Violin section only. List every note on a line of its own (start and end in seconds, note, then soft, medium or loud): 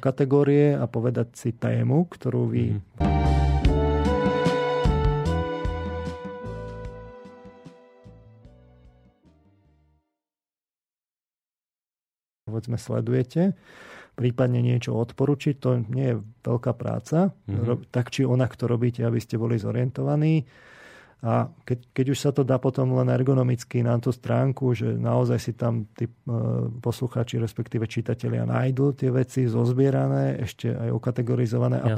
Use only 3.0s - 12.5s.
3.00 3.63 D4 medium
3.00 3.63 A#4 medium
3.00 3.63 G5 medium
3.64 5.21 C#4 medium
3.64 5.21 A4 medium
3.64 5.21 F#5 medium
5.24 6.42 D4 medium
5.24 6.42 B4 medium
5.24 6.42 F#5 medium
6.45 8.41 B3 medium
6.45 8.41 G4 medium
6.45 8.41 E5 medium
8.44 9.23 D4 medium
8.44 9.23 C#5 medium
8.44 9.23 F#5 medium
9.25 10.03 D4 medium
9.25 10.03 A#4 medium
9.25 10.03 F5 medium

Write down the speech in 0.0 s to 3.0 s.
kategórie a povedať si tému, ktorú vy, uh-huh.